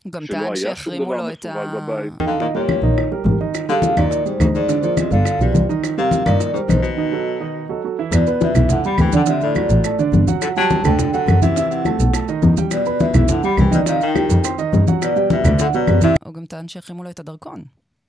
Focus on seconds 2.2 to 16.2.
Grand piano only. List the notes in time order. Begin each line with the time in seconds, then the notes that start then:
Already playing: D#3 D#4 D#5
2.41 D#3 D#4 D#5
2.54 G3 G4 A#4
2.83 D#3 D#4 D#5
3.11 G3 G4 A#4
3.26 G3 G4 A#4
3.40 D#3 D#4 D#5
3.69 G3 G4 G#4
3.97 D#3 D#4 D#5
4.26 G3 G4 G#4
4.39 D#3 D#4 D#5
4.69 D3 D4 D5
4.83 F3 F4 G#4
5.11 D3 D4 D5
5.41 F3 F4 G4
5.54 F3 F4 G4
5.69 D#3 D#4 D#5
5.98 G3 G4 A#4
6.26 D#3 D#4 D#5
6.55 G3 G4 A#4
6.69 D#3 D#4 D#5
6.97 D#3 D#4 D#5
7.12 F#3 F#4 A4
7.40 D#3 D#4 D#5
7.69 F#3 F#4 A4
7.84 F#3 F#4 A4
7.99 E3 E4 E5
8.27 B3 B4 B5
8.56 E3 E4 E5
8.85 G3 G4 G5
9.13 D3 D4 D5
9.27 D3 D4 D5
9.56 F#3 F#4 F#5
9.85 A3 A4 A5
9.99 D3 D4 D5
10.27 F#3 F#4 F#5
10.56 G3 G4 G5
10.85 D3 D4 D5
11.14 F#3 F#4 F#5
11.42 E3 E4 E5
11.57 E3 E4 E5
11.86 A3 A4 A5
12.14 A3 A4 A5
12.28 D#3 D#4 D#5
12.58 G3 G4 G5
12.86 B3 B4 B5
13.14 E3 E4 E5
13.43 G3 G4 G5
13.71 D#3 D#4 D#5
13.86 D#3 D#4 D#5
14.15 G3 G4 G5
14.44 C4 C5 C6
14.58 D#3 D#4 D#5
14.87 F#3 F#4 F#5
15.16 G3 G4 G5
15.45 D3 D4 D5
15.74 F#3 F#4 F#5
16.03 E3 E4 E5